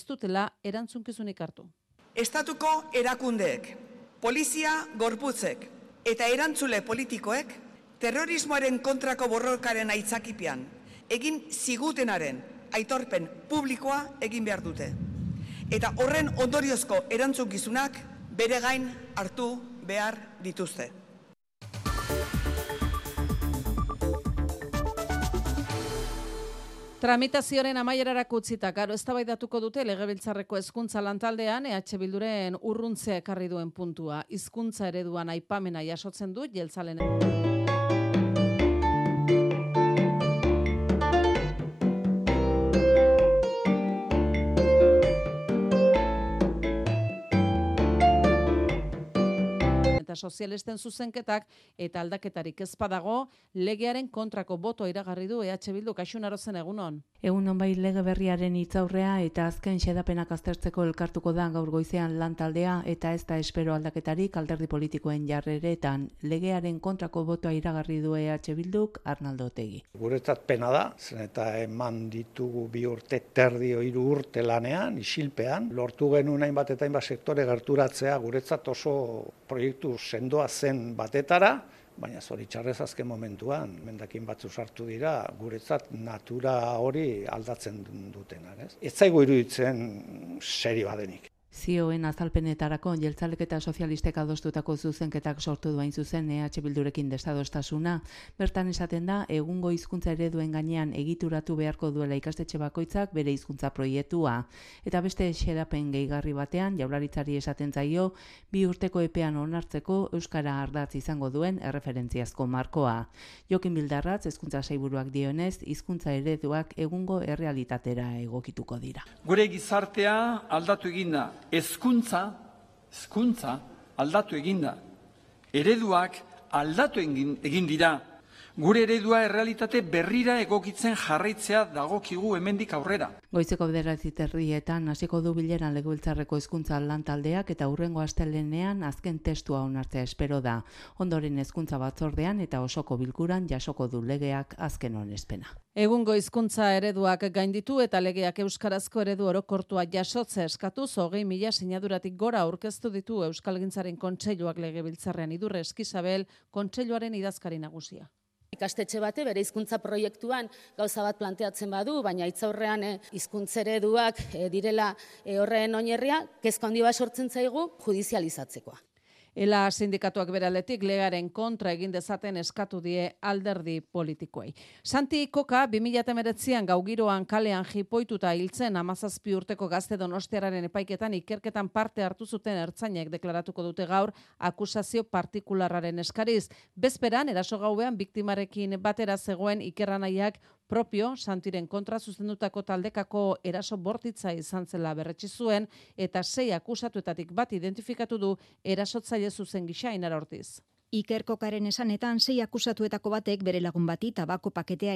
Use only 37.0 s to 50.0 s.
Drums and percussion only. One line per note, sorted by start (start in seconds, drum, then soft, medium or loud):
37.21 high bongo medium
37.21 high conga loud
37.45 high bongo soft
37.67 high bongo medium
37.67 high conga soft
37.67 claves medium
37.91 high bongo soft
37.91 high conga soft
38.14 high bongo medium
38.14 low bongo medium
38.14 high conga medium
38.38 high conga medium
38.59 high bongo medium
38.59 high conga soft
38.59 claves medium
38.82 high bongo soft
38.82 high conga soft
39.06 high bongo medium
39.06 high conga soft
39.28 high bongo soft
39.28 high conga soft
39.28 claves medium
39.51 high bongo medium
39.51 high conga soft
39.75 high bongo soft
39.75 high conga soft
39.97 high bongo medium
39.97 low bongo medium
39.97 high conga medium
39.97 claves medium
40.21 low conga medium
40.43 high bongo medium
40.43 high conga soft
40.66 high conga soft
40.66 claves medium
40.90 high bongo medium
40.90 high conga medium
41.13 high bongo soft
41.13 high conga soft
41.35 high bongo medium
41.35 high conga soft
41.35 low conga medium
41.35 claves medium
41.59 high bongo soft
41.59 high conga soft
41.59 low conga medium
41.81 high bongo soft
41.81 low bongo medium
41.81 high conga medium
42.05 high bongo soft
42.05 high conga medium
42.27 high bongo medium
42.27 high conga soft
42.27 claves medium
42.51 high conga soft
42.73 high bongo medium
42.73 high conga medium
42.96 high bongo soft
42.96 high conga soft
42.96 claves medium
43.19 high bongo medium
43.19 high conga soft
43.42 high bongo soft
43.42 high conga soft
43.65 high bongo soft
43.65 low bongo medium
43.65 high conga medium
43.65 claves medium
43.88 high bongo soft
44.11 high bongo medium
44.11 high conga soft
44.34 high conga soft
44.34 claves medium
44.57 high bongo medium
44.57 high conga medium
44.80 high bongo soft
44.80 high conga soft
45.03 high bongo medium
45.03 high conga soft
45.03 low conga medium
45.03 claves medium
45.26 high bongo soft
45.26 high conga soft
45.26 low conga medium
45.48 high bongo soft
45.48 low bongo medium
45.48 high conga medium
45.71 high bongo soft
45.71 high conga medium
45.94 high bongo medium
45.94 high conga soft
45.94 claves medium
46.18 high conga soft
46.41 high bongo medium
46.41 high conga medium
46.63 high bongo soft
46.63 high conga soft
46.63 claves medium
46.87 high bongo medium
46.87 high conga soft
47.09 high bongo soft
47.09 high conga soft
47.32 high bongo soft
47.32 low bongo medium
47.32 high conga medium
47.32 claves medium
47.55 high bongo soft
47.78 high bongo medium
47.78 high conga soft
48.00 high conga soft
48.00 claves medium
48.24 high bongo medium
48.24 high conga medium
48.47 high bongo soft
48.47 high conga soft
48.69 high bongo medium
48.69 high conga soft
48.69 low conga medium
48.69 claves medium
48.92 high bongo soft
48.92 high conga soft
48.92 low conga medium
49.15 high bongo soft
49.15 low bongo medium
49.15 high conga medium
49.38 high bongo soft
49.38 high conga medium
49.60 high bongo medium
49.60 claves medium
49.84 high conga soft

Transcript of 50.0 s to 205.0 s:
eta sozialisten zuzenketak eta aldaketarik ezpadago legearen kontrako boto iragarri du EH Bildu kaixunarozen egunon. Egun bai lege berriaren hitzaurrea eta azken xedapenak aztertzeko elkartuko da gaur goizean lantaldea eta ez da espero aldaketarik alderdi politikoen jarreretan legearen kontrako botoa iragarri du EH Bilduk Arnaldo Otegi. Guretzat pena da, zen eta eman ditugu bi urte terdio hiru urte lanean, isilpean, lortu genuen hainbat eta hainbat sektore gerturatzea guretzat oso proiektu sendoa zen batetara, baina zori txarrez azken momentuan, mendakin batzu sartu dira, guretzat natura hori aldatzen dutenak. Ez, ez zaigu iruditzen serio badenik. Zioen azalpenetarako jeltzalek eta sozialistek adostutako zuzenketak sortu duain zuzen EH Bildurekin desadostasuna. Bertan esaten da, egungo hizkuntza ereduen gainean egituratu beharko duela ikastetxe bakoitzak bere hizkuntza proiektua. Eta beste xedapen gehigarri batean, jaularitzari esaten zaio, bi urteko epean onartzeko Euskara ardatz izango duen erreferentziazko markoa. Jokin bildarratz, hezkuntza saiburuak dionez, hizkuntza ereduak egungo errealitatera egokituko dira. Gure gizartea aldatu eginda, hezkuntza, hezkuntza aldatu eginda. Ereduak aldatu egin, egin dira. Gure eredua errealitate berrira egokitzen jarraitzea dagokigu hemendik aurrera. Goizeko bederatzi terrietan hasiko du bileran legobiltzarreko hezkuntza lan taldeak eta hurrengo astelenean azken testua onartzea espero da. Ondoren hezkuntza batzordean eta osoko bilkuran jasoko du legeak azken onespena. Egungo hizkuntza ereduak gainditu eta legeak euskarazko eredu orokortua jasotzea eskatuz hogei mila sinaduratik gora aurkeztu ditu Euskalgintzaren kontseiluak legebiltzarrean idurre eskizabel kontseiluaren idazkari nagusia. Ikastetxe bate bere hizkuntza proiektuan gauza bat planteatzen badu, baina hitzaurrean eh, hizkuntzereduak eh, direla eh, horren oinerria, kezko handi bat sortzen zaigu judizializatzekoa. Ela sindikatuak beraletik legaren kontra egin dezaten eskatu die alderdi politikoei. Santi Koka 2019an gaugiroan kalean jipoituta hiltzen amazazpi urteko gazte donostiararen epaiketan ikerketan parte hartu zuten ertzainek deklaratuko dute gaur akusazio partikularraren eskariz. Bezperan, eraso gauean biktimarekin batera zegoen ikerranaiak propio Santiren kontra zuzendutako taldekako eraso bortitza izan zela berretsi zuen eta sei akusatuetatik bat identifikatu du erasotzaile zuzen gisa inara hortiz. Iker Kokaren esanetan sei akusatuetako batek bere lagun bati tabako paketea